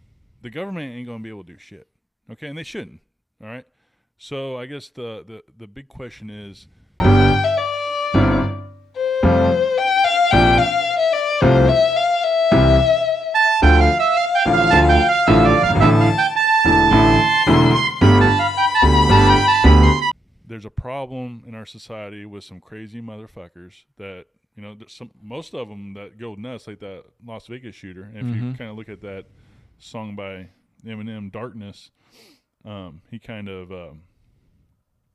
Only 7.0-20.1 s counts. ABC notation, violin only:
X:1
M:4/4
L:1/16
Q:1/4=110
K:F
V:1 name="Violin"
g3 e d6 z4 c2- | c4 g2 f2 g2 f3 e d2 | c2 e2 f2 e8 z2 | [K:Dm] f16 |
a4 a4 c'6- c'3/2 c'/2 | =b16 |]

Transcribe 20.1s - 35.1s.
there's a problem in our society with some crazy motherfuckers that you know some most of them that go nuts like that las vegas shooter. And if you Mhm. kind of look at that song by eminem darkness um, he kind of um,